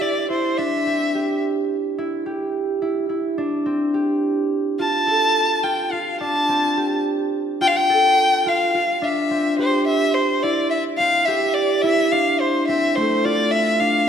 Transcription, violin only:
0.01 D5
0.31 C5
0.57 E5
4.80 A5
5.63 G5
5.92 F5
6.20 A5
7.61 G5
7.67 F5
7.76 G5
8.48 F5
9.04 E5
9.59 C5
9.87 E5
10.14 C5
10.42 D5
10.70 E5
10.98 F5
11.26 E5
11.54 D5
11.82 E5
12.12 F5
12.40 C5
12.67 E5
12.95 C5
13.25 D5
13.51 E5
13.80 F5

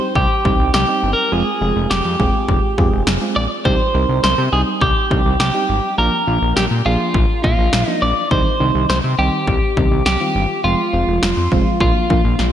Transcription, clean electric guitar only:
Already playing: C5
0.16 G4
0.74 G4
1.13 A#4
1.32 G#4
1.91 G4
3.36 D5
3.65 C5
4.24 C5
4.53 G#4
4.82 G4
5.40 G4
5.98 A#4
6.57 G4
6.86 F4
7.44 F4
7.91 D#4
8.02 D5
8.31 C5
8.90 C5
9.19 G4
10.06 G4
10.64 F4
11.81 F4

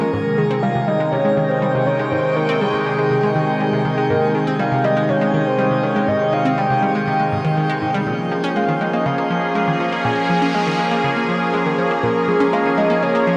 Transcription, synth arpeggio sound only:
0.01 G#3
0.13 G#2
0.38 D#3
0.51 C4
0.63 G3
0.75 C3
0.88 G3
1.00 G#3
1.13 C3
1.25 G#3
1.37 D#3
1.62 G3
1.75 C3
1.87 D#3
1.99 G#3
2.12 G#2
2.36 D#3
2.49 C4
2.61 G3
2.74 C3
2.86 G3
2.99 G#3
3.11 C3
3.23 G#3
3.36 D#3
3.60 G3
3.73 C3
3.85 D#3
3.98 G#3
4.10 G#2
4.35 D#3
4.47 C4
4.59 G3
4.72 C3
4.84 G3
4.97 G#3
5.09 C3
5.21 G#3
5.34 D#3
5.58 G3
5.71 C3
5.83 D#3
5.96 G#3
6.08 G#2
6.33 D#3
6.45 C4
6.58 G3
6.70 C3
6.82 G3
6.95 G#3
7.07 C3
7.20 G#3
7.32 G#2
7.45 D#3
7.57 D#3
7.69 G#3
7.82 G#2
7.94 G3
8.07 A#2
8.31 F3
8.44 C#4
8.56 G#3
8.68 D#3
8.81 G#3
8.93 A#3
9.06 C#3
9.18 A#3
9.31 F3
9.55 G#3
9.68 D#3
9.80 F3
9.92 A#3
10.05 A#2
10.30 F3
10.42 C#4
10.54 G#3
10.67 D#3
10.79 G#3
10.91 A#3
11.04 C#3
11.16 A#3
11.29 F3
11.54 G#3
11.66 D#3
11.78 F3
11.91 A#3
12.03 A#2
12.28 F3
12.40 C#4
12.53 G#3
12.65 D#3
12.78 G#3
12.90 A#3
13.03 C#3
13.15 A#3
13.27 F3

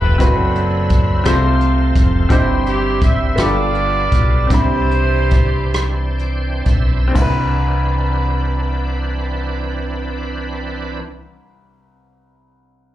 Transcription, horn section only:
Already playing: B4
0.22 C4 D4 A4
2.67 G4
3.03 E5
3.39 F4 B4 D5
4.51 E4 G4 C5

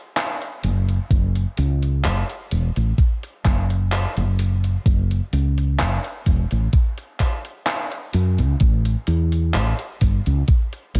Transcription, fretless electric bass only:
0.64 F#1
1.11 F#1
1.58 C#2
2.05 F#1
2.52 E1
2.77 A1
3.45 F#1
4.17 F#1
4.86 F#1
5.33 C#2
5.80 F#1
6.26 E1
6.52 A1
8.14 F#2
8.39 C#2
8.61 A1
9.08 E2
9.55 A1
10.02 G1
10.27 C#2
10.95 A1

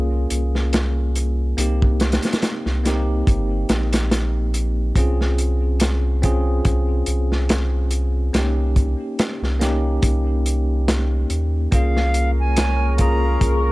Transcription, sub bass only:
Already playing: C2
0.31 C2
1.58 C2
2.66 C2
3.27 G1
3.69 A#1
4.95 C2
6.65 C2
7.07 C2
8.34 C2
9.42 C2
10.03 C2
11.30 D#2
11.72 C2
13.41 C2

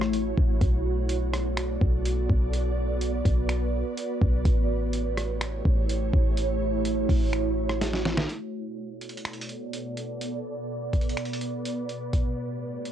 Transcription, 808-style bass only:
Already playing: A1
0.38 A1
0.61 B1
1.81 B1
2.29 B1
3.25 B1
4.22 B1
4.45 A1
5.65 A1
6.13 A1
7.09 A1

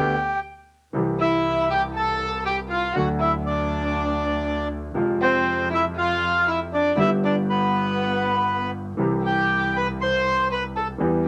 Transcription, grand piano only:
Already playing: D2 D3 A3 B3 G4
0.93 C2 C3 E3 G3 C4 G4
2.95 D2 D3 F#3 A3 F#4
4.94 F2 C3 F3 G#3 F4
6.96 G1 G2 D3 G3 B3 G4
8.97 C2 C3 E3 G3 C4 G4
10.98 E2 E3 G3 B3
11.03 G4

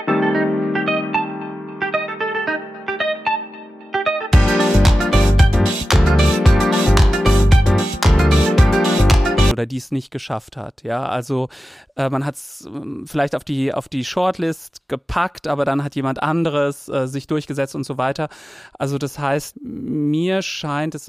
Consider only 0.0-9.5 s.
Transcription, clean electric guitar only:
0.08 A4
0.22 A4
0.35 D#4
0.75 G4
0.88 D#5
1.14 A5
1.82 G4
1.94 D#5
2.08 A4
2.20 A4
2.35 A4
2.47 D#4
2.88 G4
3.00 D#5
3.27 A5
3.94 G4
4.06 D#5
4.21 A4
4.33 G4
4.47 G4
4.60 D4
5.00 F4
5.13 D5
5.39 G5
6.07 F4
6.19 D5
6.33 A4
6.46 G4
6.60 G4
6.72 D4
7.13 F4
7.26 D5
7.52 G5
8.19 F4
8.32 D5
8.46 A4
8.59 G4
8.73 G4
8.85 D4
9.26 F4
9.38 D5

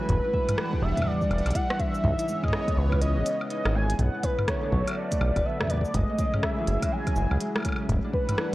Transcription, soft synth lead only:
Already playing: B4
0.82 E5
1.07 D5
1.55 F#5
1.80 E5
2.43 D#5
2.77 B4
3.01 D#5
3.50 D#5
3.75 G#5
3.99 F#5
4.23 B4
4.48 C#5
4.97 D5
5.45 E5
5.70 D5
5.94 D#5
6.43 E5
6.92 G#5
8.14 B4

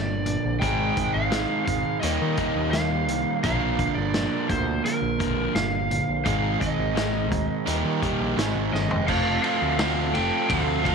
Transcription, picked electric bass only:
Already playing: G1
0.45 A#1
0.62 G#1
1.15 G#1
1.68 G#1
2.03 D#2
2.22 D#3
2.56 D#2
3.09 C2
3.44 A#1
3.97 G1
4.50 D2
5.02 A#1
5.55 G1
6.08 A#1
6.26 G#1
6.79 G#1
7.32 D2
7.67 D#2
7.85 D#3
8.19 A#1
8.37 G#1
8.56 G#1
8.73 G1
8.91 F1
9.08 F1
9.62 D2
10.14 F1
10.50 D2

